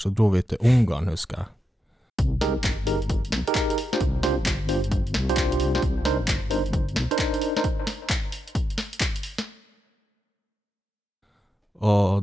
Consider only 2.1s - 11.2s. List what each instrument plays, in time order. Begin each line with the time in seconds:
2.19 wobble bass C2, kick, closed hi-hat
2.41 tine electric piano D#4 G4 G#4 A#4, snare, open hi-hat
2.57 wobble bass G1
2.64 kick, clap, closed hi-hat
2.87 tine electric piano D#4 G4 G#4 A#4, open hi-hat
3.02 closed hi-hat
3.10 kick, closed hi-hat
3.25 closed hi-hat
3.32 wobble bass C2, snare, open hi-hat
3.47 tine electric piano D#4 G4 G#4 A#4, closed hi-hat
3.55 kick, clap, closed hi-hat
3.70 closed hi-hat
3.78 open hi-hat
3.93 tine electric piano D4 F4 G4 C5, snare
4.01 wobble bass C2, kick, closed hi-hat
4.23 tine electric piano D4 F4 G4 C5, snare, open hi-hat
4.38 wobble bass G1
4.46 kick, clap, closed hi-hat
4.69 tine electric piano D4 F4 G4 C5, open hi-hat
4.84 closed hi-hat
4.91 kick, closed hi-hat
5.07 closed hi-hat
5.14 wobble bass C2, snare, open hi-hat
5.29 tine electric piano D4 F4 G4 C5, closed hi-hat
5.37 kick, clap, closed hi-hat
5.52 closed hi-hat
5.60 open hi-hat
5.75 tine electric piano D4 F4 G4 C5, snare
5.82 wobble bass C2, kick, closed hi-hat
6.05 tine electric piano D4 D#4 A#4 C5, snare, open hi-hat
6.20 wobble bass G1
6.28 kick, clap, closed hi-hat
6.51 tine electric piano D4 D#4 A#4 C5, open hi-hat
6.66 closed hi-hat
6.73 kick, closed hi-hat
6.89 closed hi-hat
6.96 wobble bass C2, snare, open hi-hat
7.11 tine electric piano D4 D#4 A#4 C5, closed hi-hat
7.19 kick, clap, closed hi-hat
7.34 closed hi-hat
7.42 open hi-hat
7.57 tine electric piano D4 D#4 A#4 C5, snare
7.64 kick, closed hi-hat
7.87 snare, open hi-hat
8.10 kick, clap, closed hi-hat
8.32 open hi-hat
8.48 closed hi-hat
8.55 kick, closed hi-hat
8.70 closed hi-hat
8.78 snare, open hi-hat
8.93 closed hi-hat
9.01 kick, clap, closed hi-hat
9.16 closed hi-hat
9.23 open hi-hat
9.38 snare